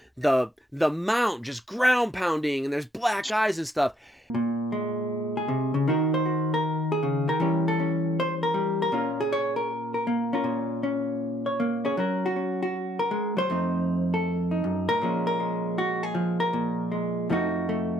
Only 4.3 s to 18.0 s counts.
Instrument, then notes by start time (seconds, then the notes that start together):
hollow-body jazz guitar
Already playing: A#3
4.35 A#2
4.72 G#3
5.37 G#4
5.49 C3
5.74 C#3
5.88 D#3 D#4 F#4 A#4
6.14 C5
6.26 F#4
6.54 A#4
6.92 G#4
7.03 C#3
7.28 D#3 A#4
7.40 E3 G3 C#4 G4
7.68 A4
7.80 C#4
8.20 C5
8.43 A#4
8.54 G3
8.82 A#4
8.92 A#2 A#3 C#4 F4
9.21 G#4
9.33 C#5
9.56 A#4
9.94 A#4
10.07 A#3
10.33 C#4 F4 A#4
10.44 A#2
10.83 C#4
11.46 C#5
11.60 A#3
11.85 C#4 G#4 C#5
11.97 F#3 C#4 F#4 A#4
12.26 F#4
12.36 C#4
12.63 F#4
12.99 A#4
13.11 G#3
13.37 F#3 C5
13.50 F2 A3 C4 D#4
14.14 A4
14.51 D#4
14.64 F#2
14.89 A2 A#4
15.02 A#2 F3 G#3 C#4
15.27 A#4
15.40 G#3
15.78 F#4
16.03 G#4
16.15 F3
16.40 A#4
16.53 A#2
16.92 G#3
17.30 F2 F3 A3 D#4 F#4
17.69 A3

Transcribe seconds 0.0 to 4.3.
the the mount just ground pounding and there's black eyes and stuff